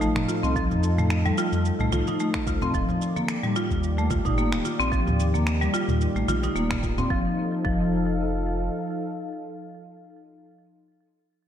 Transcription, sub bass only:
Already playing: A1
0.16 F1
0.43 C2
0.70 F2
1.52 F2
1.79 C2
1.92 C2
2.47 C2
2.74 D#1
3.70 D#2
4.25 G1
4.52 D#1
4.79 A#1
5.06 D#2
5.88 D#2
6.15 A#1
6.28 A#1
6.55 D#1
7.10 F1
7.65 F1

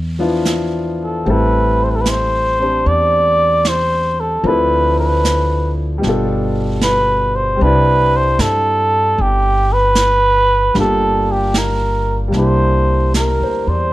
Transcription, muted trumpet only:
1.04 A4
1.30 B4
1.84 C5
1.91 B4
1.96 A4
2.01 B4
2.09 C5
2.87 D5
3.69 C5
4.20 A4
4.47 B4
4.99 B4
6.83 B4
7.36 C5
7.63 B4
8.16 C5
8.41 A4
9.21 G4
9.73 B4
10.80 A4
11.32 G4
11.58 A#4
12.38 C5
13.16 A#4
13.68 C5

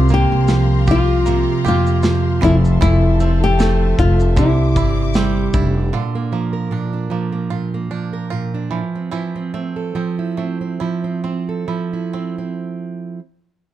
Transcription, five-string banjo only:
Already playing: F3 C4 G4
0.10 A#3
0.48 F4
0.87 G4
1.26 A#3
1.65 G4
2.03 F4
2.42 E3
2.81 E3 E4
3.20 A3
3.59 C4
4.36 D3
4.76 E4
5.15 C4
5.54 E4
5.93 D3 F4
6.33 A#3
6.72 D4
7.11 A#3
7.50 F4
7.91 D4
8.30 F4
8.71 E3
9.11 E3 E4
9.54 A3
9.96 C4
10.37 A3
10.80 E4
11.24 C4
11.68 E4
12.13 C4

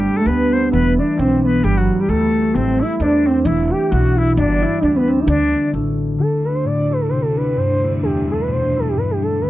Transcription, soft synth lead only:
Already playing: G3
0.19 A3
0.28 B3
0.73 B3
0.98 D4
1.19 C4
1.44 B3
1.63 G3
1.77 F#3
2.00 G3
2.09 A3
2.54 C4
2.81 E4
3.01 D4
3.26 C4
3.44 E4
3.70 G4
3.90 F#4
4.16 E4
4.37 D4
4.61 E4
4.80 D4
4.95 B3
5.07 C4
5.20 E4
5.27 D4
6.20 A4
6.45 B4
6.54 C5
6.66 D5
6.93 B4
7.01 A4
7.09 C5
7.22 A4
7.36 B4
7.57 C5
8.03 G4
8.31 A4
8.41 B4
8.51 C5
8.79 A4
8.88 G4
8.97 B4
9.11 G4
9.23 A4
9.41 B4

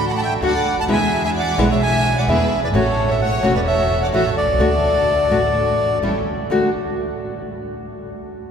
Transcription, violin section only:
0.13 F#5 G5
0.23 E5
0.44 D5
0.80 F#5
0.90 E5
1.24 E5
1.35 D5
1.69 C#5
1.81 E5
2.17 D5
2.30 B4
2.64 B4
2.75 A4
3.09 C#5
3.20 C#5
3.55 B4
3.65 C#5
4.03 D5
4.14 C#5
4.39 A4

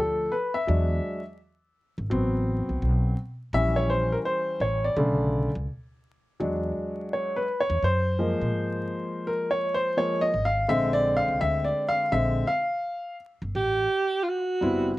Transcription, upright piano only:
Already playing: F3 A3 D4 A4
0.32 B4
0.54 E5
0.67 F#3 G#3 D4
2.10 F#3 B3 C4
3.54 E3 G3 C#4 E5
3.76 C#5
3.90 C5
4.12 A#4
4.25 C5
4.61 C#5
4.84 D5
4.96 C#3 D3 A3
6.40 F#3 G#3 D4
7.13 C#5
7.36 B4
7.60 C#5
7.84 C5
8.19 F3 G#3 A#3
9.27 A#4
9.51 C#5
9.74 C5
9.97 F3 G#3 A#3 C#5
10.21 D#5
10.45 F5
10.68 D3 G#3 C4 E5
10.93 D5
11.17 F5
11.41 E5
11.65 D5
11.89 F5
12.12 D3 G#3 C4 E5
12.47 F5
14.61 G3 B3 C4 E4

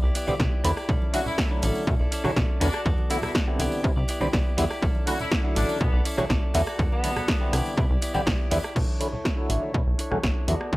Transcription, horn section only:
1.13 F#4
1.26 E4
2.61 D4
3.10 E4
3.23 E4
5.07 F#4
5.20 E4
5.56 D4
5.80 B3
6.92 B3

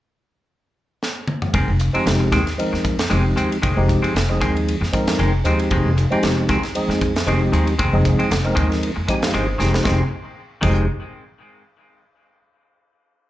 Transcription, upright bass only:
1.54 F1
1.68 F1
1.94 muted upright bass stroke
2.06 F1
2.32 D#2
2.73 F2
3.11 F1
3.37 D#2
3.63 F1
3.77 F1
4.03 muted upright bass stroke
4.15 F1
4.41 D#2
4.81 F2
5.19 F1
5.45 D#2
5.71 F1
5.85 F1
6.11 muted upright bass stroke
6.23 F1
6.49 D#2
6.89 F2
7.27 F1
7.52 D#2
7.79 F1
7.93 F1
8.20 muted upright bass stroke
8.31 F1
8.57 D#2
8.97 F2
9.34 G1
9.60 F1
9.85 F1
10.63 F1

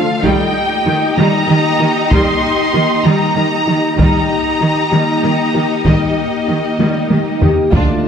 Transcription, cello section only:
0.23 D#3
0.86 D#3
1.18 D#3
1.49 D#3
1.80 D#3
2.11 D#3
2.74 D#3
3.05 D#3
3.36 D#3
3.67 D#3
3.98 D#3
4.60 D#3
4.92 D#3
5.23 D#3
5.55 D#3
5.86 D#3
6.49 D#3
6.79 D#3
7.10 D#3
7.42 D#3
7.73 D2

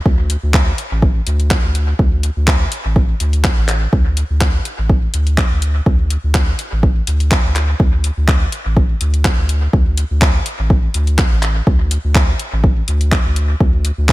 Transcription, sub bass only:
0.06 D2
0.43 D2
0.91 A1
1.27 D2
1.64 D2
1.99 D2
2.36 D2
2.85 A1
3.20 D2
3.57 A1
3.93 D2
4.30 D2
4.78 A1
5.14 D2
5.51 D2
5.86 D2
6.23 D2
6.72 A1
7.07 D2
7.44 D2
7.80 D2
8.17 D2
8.65 A1
9.01 D2
9.38 D2
9.73 D2
10.10 D2
10.59 A1
10.94 D2
11.31 A1
11.67 D2
12.04 D2
12.52 A1
12.88 D2
13.25 D2
13.60 D2
13.98 D2

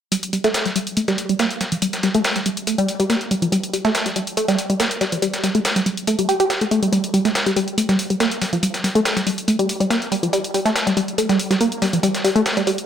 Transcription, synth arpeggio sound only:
0.12 G3
0.33 G3
0.44 A3
0.65 G3
0.76 G3
0.97 A3
1.08 G3
1.29 G3
1.40 A#3
1.61 G3
1.72 F3
1.82 G3
2.03 G3
2.15 A3
2.36 G3
2.46 G3
2.67 A3
2.78 G3
3.00 G3
3.10 A#3
3.31 G3
3.42 F3
3.52 G3
3.73 G3
3.85 A3
4.06 G3
4.16 G3
4.37 A3
4.48 G3
4.70 G3
4.80 A#3
5.01 G3
5.12 F3
5.22 G3
5.44 G3
5.55 A3
5.76 G3
5.86 G3
6.07 A3
6.19 G3
6.29 G4
6.40 G4
6.50 G4
6.61 A3
6.71 A3
6.82 G3
6.92 G3
7.14 G3
7.25 A3
7.46 G3
7.56 G3
7.78 A3
7.89 G3
8.10 G3
8.20 A#3
8.42 G3
8.53 F3
8.63 G3
8.84 G3
8.95 A3
9.17 G3
9.27 G3
9.48 A3
9.59 G3
9.80 G3
9.90 A#3
10.12 G3
10.23 F3
10.33 G3
10.54 G3
10.65 A3
10.87 G3
10.97 G3
11.18 A3
11.29 G3
11.51 G3
11.61 A#3
11.82 G3
11.93 F3
12.03 G3
12.24 G3
12.36 A3
12.57 G3
12.67 G3

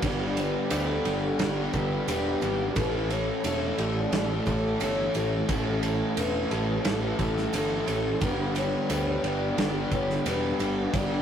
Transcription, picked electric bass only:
0.03 G1
0.71 D2
1.05 G1
1.39 G1
1.74 G1
2.08 E1
2.42 G#1
2.76 A1
3.44 E1
3.78 A1
4.12 A1
4.47 A1
4.81 G1
5.15 A1
5.49 A1
6.17 E1
6.51 A1
6.85 A1
7.19 A1
7.54 G1
7.87 A1
8.21 G1
8.90 D2
9.23 G1
9.58 G1
9.92 G1
10.26 E1
10.60 G1
10.93 G1

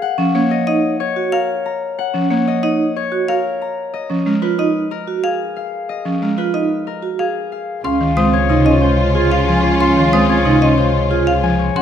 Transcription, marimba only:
0.18 F3
0.35 A#3
2.15 F3
2.31 A#3
4.10 F3
4.26 G#3
6.06 F3
6.22 G#3
8.01 D#3
8.17 G#3
8.50 C3
9.48 F3
9.97 D#3
10.13 G#3
10.45 C3
11.44 F3

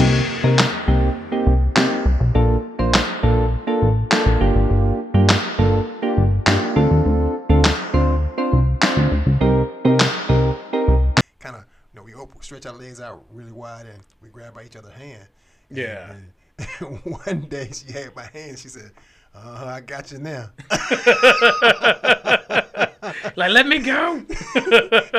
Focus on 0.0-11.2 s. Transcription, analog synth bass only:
0.00 C2
0.44 C3
0.88 C2
1.47 C2
1.76 C3
2.06 C2
2.20 B1
2.35 A#1
2.79 A#1
3.23 A#1
3.82 A1
4.26 A#1
4.41 G1
4.55 G#1
4.70 G1
5.14 G2
5.58 G1
6.17 G1
6.47 G2
6.76 D2
6.91 D#2
7.06 D2
7.50 D2
7.94 D2
8.53 C2
8.97 D2
9.11 D2
9.26 C#2
9.41 C2
9.85 C3
10.29 C2
10.88 C2
11.17 C3

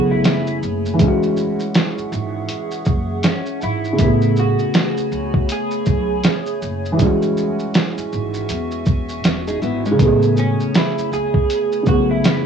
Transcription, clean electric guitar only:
Already playing: F#4
0.11 E4
3.26 C#4
3.63 E4
4.39 F#4
5.52 G#4
10.39 C#4
10.76 E4
11.13 G#4
11.88 F#4
12.11 E4

